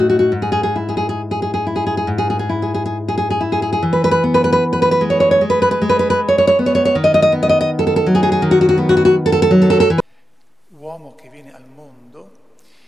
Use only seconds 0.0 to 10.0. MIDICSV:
0, 0, Header, 1, 2, 480
1, 0, Start_track
1, 0, Key_signature, 4, "major"
1, 0, Tempo, 877193
1, 178, Time_signature, 4, 2, 24, 8
1, 2097, Tempo, 805369
1, 2577, Tempo, 770218
1, 4017, Tempo, 730816
1, 6023, End_track
2, 0, Start_track
2, 0, Title_t, "Nylon-string guitar"
2, 0, Program_c, 0, 24
2, 0, Note_on_c, 0, 45, 54
2, 0, Note_on_c, 0, 63, 42
2, 52, Note_on_c, 0, 66, 60
2, 98, Note_off_c, 0, 66, 0
2, 104, Note_on_c, 0, 66, 56
2, 162, Note_off_c, 0, 45, 0
2, 171, Note_off_c, 0, 66, 0
2, 174, Note_on_c, 0, 44, 47
2, 177, Note_off_c, 0, 63, 0
2, 230, Note_on_c, 0, 68, 45
2, 277, Note_off_c, 0, 68, 0
2, 284, Note_on_c, 0, 68, 59
2, 340, Note_off_c, 0, 68, 0
2, 347, Note_on_c, 0, 68, 56
2, 414, Note_off_c, 0, 68, 0
2, 414, Note_on_c, 0, 64, 34
2, 485, Note_on_c, 0, 68, 45
2, 524, Note_off_c, 0, 68, 0
2, 530, Note_on_c, 0, 68, 53
2, 590, Note_off_c, 0, 68, 0
2, 596, Note_on_c, 0, 68, 54
2, 660, Note_off_c, 0, 68, 0
2, 718, Note_on_c, 0, 68, 50
2, 771, Note_off_c, 0, 68, 0
2, 778, Note_on_c, 0, 68, 53
2, 834, Note_off_c, 0, 68, 0
2, 841, Note_on_c, 0, 68, 52
2, 903, Note_off_c, 0, 68, 0
2, 905, Note_off_c, 0, 64, 0
2, 912, Note_on_c, 0, 64, 35
2, 961, Note_on_c, 0, 68, 51
2, 1014, Note_off_c, 0, 68, 0
2, 1021, Note_on_c, 0, 68, 50
2, 1073, Note_off_c, 0, 68, 0
2, 1080, Note_on_c, 0, 68, 53
2, 1121, Note_off_c, 0, 44, 0
2, 1134, Note_on_c, 0, 44, 35
2, 1142, Note_off_c, 0, 68, 0
2, 1194, Note_on_c, 0, 68, 54
2, 1251, Note_off_c, 0, 68, 0
2, 1258, Note_on_c, 0, 68, 53
2, 1303, Note_off_c, 0, 68, 0
2, 1310, Note_on_c, 0, 68, 54
2, 1358, Note_off_c, 0, 64, 0
2, 1365, Note_on_c, 0, 64, 38
2, 1377, Note_off_c, 0, 68, 0
2, 1435, Note_on_c, 0, 68, 46
2, 1495, Note_off_c, 0, 68, 0
2, 1502, Note_on_c, 0, 68, 48
2, 1556, Note_off_c, 0, 68, 0
2, 1562, Note_on_c, 0, 68, 49
2, 1623, Note_off_c, 0, 68, 0
2, 1688, Note_on_c, 0, 68, 48
2, 1731, Note_off_c, 0, 68, 0
2, 1738, Note_on_c, 0, 68, 60
2, 1801, Note_off_c, 0, 68, 0
2, 1808, Note_on_c, 0, 68, 55
2, 1857, Note_off_c, 0, 64, 0
2, 1863, Note_on_c, 0, 64, 40
2, 1867, Note_off_c, 0, 68, 0
2, 1927, Note_on_c, 0, 68, 48
2, 1975, Note_off_c, 0, 68, 0
2, 1982, Note_on_c, 0, 68, 50
2, 2032, Note_off_c, 0, 68, 0
2, 2039, Note_on_c, 0, 68, 51
2, 2070, Note_off_c, 0, 44, 0
2, 2093, Note_on_c, 0, 52, 56
2, 2096, Note_off_c, 0, 64, 0
2, 2096, Note_off_c, 0, 68, 0
2, 2154, Note_on_c, 0, 71, 65
2, 2214, Note_off_c, 0, 71, 0
2, 2221, Note_on_c, 0, 71, 81
2, 2258, Note_off_c, 0, 71, 0
2, 2265, Note_on_c, 0, 71, 83
2, 2331, Note_off_c, 0, 71, 0
2, 2338, Note_on_c, 0, 59, 47
2, 2402, Note_on_c, 0, 71, 74
2, 2453, Note_off_c, 0, 71, 0
2, 2460, Note_on_c, 0, 71, 75
2, 2503, Note_off_c, 0, 71, 0
2, 2510, Note_on_c, 0, 71, 86
2, 2574, Note_off_c, 0, 71, 0
2, 2633, Note_on_c, 0, 71, 67
2, 2683, Note_off_c, 0, 71, 0
2, 2690, Note_on_c, 0, 71, 78
2, 2741, Note_off_c, 0, 71, 0
2, 2749, Note_on_c, 0, 71, 81
2, 2809, Note_on_c, 0, 56, 50
2, 2817, Note_off_c, 0, 71, 0
2, 2865, Note_on_c, 0, 73, 64
2, 2921, Note_off_c, 0, 73, 0
2, 2929, Note_on_c, 0, 73, 69
2, 2989, Note_off_c, 0, 73, 0
2, 2996, Note_on_c, 0, 73, 73
2, 3041, Note_off_c, 0, 52, 0
2, 3052, Note_off_c, 0, 56, 0
2, 3059, Note_on_c, 0, 56, 46
2, 3063, Note_off_c, 0, 73, 0
2, 3069, Note_off_c, 0, 59, 0
2, 3113, Note_on_c, 0, 71, 80
2, 3181, Note_off_c, 0, 71, 0
2, 3188, Note_on_c, 0, 71, 71
2, 3238, Note_off_c, 0, 71, 0
2, 3245, Note_on_c, 0, 71, 74
2, 3304, Note_off_c, 0, 56, 0
2, 3308, Note_off_c, 0, 71, 0
2, 3311, Note_on_c, 0, 56, 53
2, 3360, Note_on_c, 0, 71, 66
2, 3414, Note_off_c, 0, 71, 0
2, 3421, Note_on_c, 0, 71, 73
2, 3481, Note_off_c, 0, 71, 0
2, 3488, Note_on_c, 0, 71, 77
2, 3547, Note_off_c, 0, 71, 0
2, 3604, Note_on_c, 0, 73, 78
2, 3657, Note_off_c, 0, 73, 0
2, 3665, Note_on_c, 0, 73, 78
2, 3714, Note_off_c, 0, 73, 0
2, 3722, Note_on_c, 0, 73, 91
2, 3781, Note_off_c, 0, 73, 0
2, 3793, Note_on_c, 0, 59, 51
2, 3838, Note_on_c, 0, 73, 70
2, 3885, Note_off_c, 0, 73, 0
2, 3892, Note_on_c, 0, 73, 85
2, 3950, Note_off_c, 0, 73, 0
2, 3958, Note_on_c, 0, 73, 83
2, 4018, Note_off_c, 0, 73, 0
2, 4019, Note_off_c, 0, 56, 0
2, 4020, Note_on_c, 0, 51, 63
2, 4024, Note_off_c, 0, 59, 0
2, 4076, Note_on_c, 0, 75, 78
2, 4136, Note_off_c, 0, 75, 0
2, 4144, Note_on_c, 0, 75, 85
2, 4190, Note_off_c, 0, 75, 0
2, 4198, Note_on_c, 0, 75, 98
2, 4262, Note_off_c, 0, 75, 0
2, 4263, Note_on_c, 0, 59, 53
2, 4331, Note_on_c, 0, 75, 79
2, 4367, Note_off_c, 0, 75, 0
2, 4375, Note_on_c, 0, 75, 83
2, 4441, Note_off_c, 0, 75, 0
2, 4449, Note_on_c, 0, 75, 84
2, 4508, Note_off_c, 0, 75, 0
2, 4570, Note_on_c, 0, 69, 69
2, 4613, Note_off_c, 0, 69, 0
2, 4621, Note_on_c, 0, 69, 64
2, 4674, Note_off_c, 0, 69, 0
2, 4682, Note_on_c, 0, 69, 77
2, 4745, Note_off_c, 0, 69, 0
2, 4750, Note_on_c, 0, 54, 61
2, 4805, Note_on_c, 0, 68, 75
2, 4850, Note_off_c, 0, 68, 0
2, 4858, Note_on_c, 0, 68, 77
2, 4909, Note_off_c, 0, 68, 0
2, 4916, Note_on_c, 0, 68, 74
2, 4960, Note_off_c, 0, 51, 0
2, 4981, Note_off_c, 0, 68, 0
2, 4984, Note_on_c, 0, 51, 62
2, 4985, Note_off_c, 0, 59, 0
2, 5044, Note_on_c, 0, 66, 82
2, 5100, Note_off_c, 0, 66, 0
2, 5108, Note_on_c, 0, 66, 76
2, 5151, Note_off_c, 0, 66, 0
2, 5159, Note_on_c, 0, 66, 89
2, 5217, Note_on_c, 0, 59, 55
2, 5220, Note_off_c, 0, 66, 0
2, 5293, Note_on_c, 0, 66, 77
2, 5335, Note_off_c, 0, 66, 0
2, 5343, Note_on_c, 0, 66, 77
2, 5389, Note_off_c, 0, 66, 0
2, 5397, Note_on_c, 0, 66, 89
2, 5459, Note_off_c, 0, 66, 0
2, 5463, Note_off_c, 0, 54, 0
2, 5534, Note_on_c, 0, 69, 98
2, 5569, Note_off_c, 0, 69, 0
2, 5577, Note_on_c, 0, 69, 99
2, 5633, Note_off_c, 0, 69, 0
2, 5641, Note_on_c, 0, 69, 107
2, 5698, Note_on_c, 0, 54, 67
2, 5701, Note_off_c, 0, 69, 0
2, 5769, Note_on_c, 0, 69, 82
2, 5817, Note_off_c, 0, 69, 0
2, 5825, Note_on_c, 0, 69, 96
2, 5882, Note_off_c, 0, 69, 0
2, 5890, Note_on_c, 0, 69, 102
2, 5912, Note_off_c, 0, 51, 0
2, 5936, Note_off_c, 0, 59, 0
2, 5937, Note_off_c, 0, 54, 0
2, 5944, Note_off_c, 0, 69, 0
2, 5956, Note_on_c, 0, 52, 72
2, 6023, Note_off_c, 0, 52, 0
2, 6023, End_track
0, 0, End_of_file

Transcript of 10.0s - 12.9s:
uomo che viene al mondo,